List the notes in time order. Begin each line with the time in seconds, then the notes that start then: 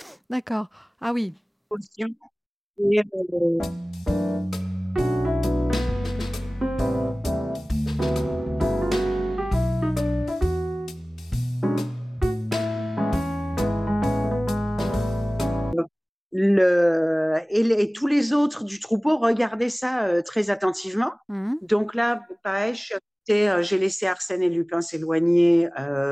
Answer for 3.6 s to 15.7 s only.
3.62 F2, closed hi-hat
3.93 open hi-hat
4.06 F#2 E3 A3 A#3 D4, kick, open hi-hat
4.53 cross-stick, closed hi-hat
4.96 B1 D3 F#3 A3 C#4 F#4, kick, open hi-hat
5.25 E4
5.43 D3 F#3 A3 B3, closed hi-hat
5.70 B3, snare, ride
5.88 F#1
6.04 snare
6.19 snare
6.33 cross-stick, closed hi-hat
6.61 C4
6.78 A1 C3 E3 G3 B3, kick, open hi-hat
7.24 D#2 C3 E3 G3 A3, closed hi-hat
7.55 open hi-hat
7.70 D2, kick, open hi-hat
7.86 snare
7.99 C3 E3 F#3 B3, snare
8.16 cross-stick, closed hi-hat
8.30 E2
8.46 D2
8.60 G1 C#3 F#3 A3 B3 E4, kick, open hi-hat
8.82 F4
8.92 F#4, snare, ride
9.38 G4
9.51 B1 E4, kick, open hi-hat
9.82 D#4
9.96 D4, cross-stick, closed hi-hat
10.27 E4, muted upright bass stroke, open hi-hat
10.41 E2 F#4, kick, open hi-hat
10.88 closed hi-hat
11.18 open hi-hat
11.32 B2, kick, open hi-hat
11.63 D3 F#3 G#3 C#4
11.78 cross-stick, closed hi-hat
12.22 A2 F#4, kick, open hi-hat
12.51 E4, snare, ride
12.97 E3 G#3 B3 C#4
13.12 E2 C#4, kick, open hi-hat
13.57 G#1 E3 G#3 B3 E4, cross-stick, closed hi-hat
13.87 G#3
14.02 A1 E3 G#3 B3 C#4, kick, open hi-hat
14.23 A3
14.31 B3
14.47 G#3, closed hi-hat
14.78 E3 G3 B3 E4, snare, open hi-hat
14.92 A1 A3, kick, open hi-hat
15.39 E3 G3 B3 C#4, cross-stick, closed hi-hat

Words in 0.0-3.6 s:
D'accord. Ah oui. Potion. Et,